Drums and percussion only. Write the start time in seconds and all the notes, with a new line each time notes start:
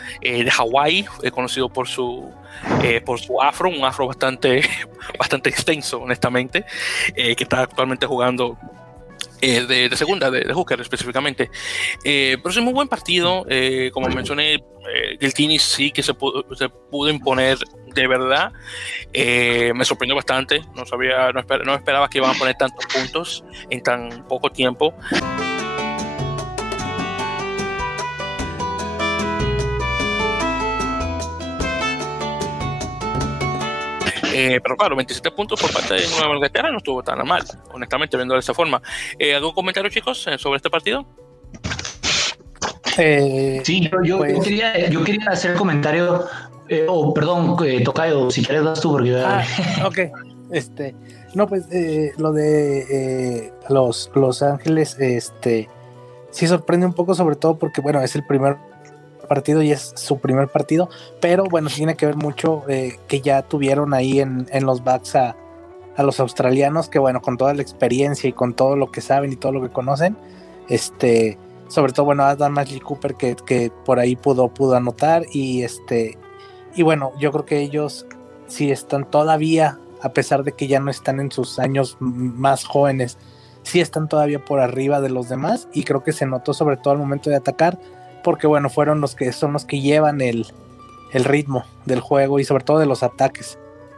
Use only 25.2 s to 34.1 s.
25.38 high bongo, high conga, maracas
25.58 high bongo, high conga, maracas
25.79 high conga, maracas
25.98 high bongo, high conga, maracas
26.18 high bongo, high conga, low conga, maracas
26.38 high bongo, high conga, maracas
26.58 high bongo, high conga, maracas
26.72 high bongo
26.79 high conga, maracas
26.85 low bongo
26.98 low bongo, high conga, maracas
27.18 high bongo, high conga, maracas
27.39 high bongo, high conga, maracas
27.58 high bongo, high conga, maracas
27.78 high bongo, maracas
27.98 high bongo, high conga, maracas
28.19 high conga, maracas
28.39 high bongo, low bongo, high conga, maracas
28.59 high bongo, high conga, maracas
28.79 high bongo, high conga, maracas
28.99 high conga, maracas
29.19 high bongo, high conga, maracas
29.39 high bongo, high conga, low conga, maracas
29.59 high bongo, high conga, low conga, maracas
29.79 high bongo, high conga, maracas
30.00 high bongo, low bongo, high conga, maracas
30.20 high bongo, high conga, maracas
30.40 high bongo, high conga, maracas
30.60 high bongo, high conga, maracas
30.80 high bongo, high conga, maracas
31.00 high bongo, maracas
31.20 high bongo, high conga, maracas
31.41 high conga, maracas
31.60 high bongo, low bongo, high conga, maracas
31.80 high bongo, maracas
32.00 high bongo, high conga, maracas
32.21 high conga, maracas
32.41 high bongo, high conga, maracas
32.60 high bongo, high conga, low conga, maracas
32.81 high bongo, high conga, low conga, maracas
33.01 high bongo, high conga, maracas
33.15 low conga
33.21 high bongo, low bongo, maracas
33.41 high bongo, low conga, maracas
33.55 low bongo
33.61 high bongo, high conga, maracas
33.81 high conga, maracas
34.00 high bongo, high conga, maracas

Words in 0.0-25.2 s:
eh, de Hawái, eh, conocido por su, eh, por su afro, un afro bastante, bastante extenso, honestamente, que está actualmente jugando de, de, segunda, de, de, hooker específicamente. pero es un muy buen partido. como mencioné, el Tini sí que se pudo, se pudo imponer de verdad eh, me sorprendió bastante. No sabía, no, esperaba que iban a poner tantos puntos en tan poco tiempo.